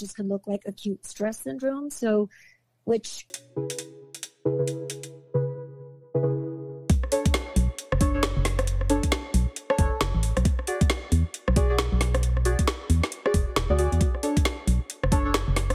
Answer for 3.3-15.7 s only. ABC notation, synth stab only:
X:1
M:4/4
L:1/16
Q:"Swing 16ths" 1/4=135
K:Bdor
V:1 name="Synth stab"
z2 [C,EGB] z6 z [C,EGB] [C,EGB] z4 | z2 [C,EGB] z6 [C,EGB] [C,EGB] z4 z | z2 [DAc] z6 z [DAc] [DAc] z4 | z2 [DAc] z6 [DAc] [DAc] z4 z |
z2 [FGd] z6 z [FGd] [FGd] z4 | z2 [FGd] z6 [FGd] z3 [FGd] [FGd] z | z2 [DAc] z6 z [DAc] [DAc] z4 |]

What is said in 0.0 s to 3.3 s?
just could look like acute stress syndrome. So which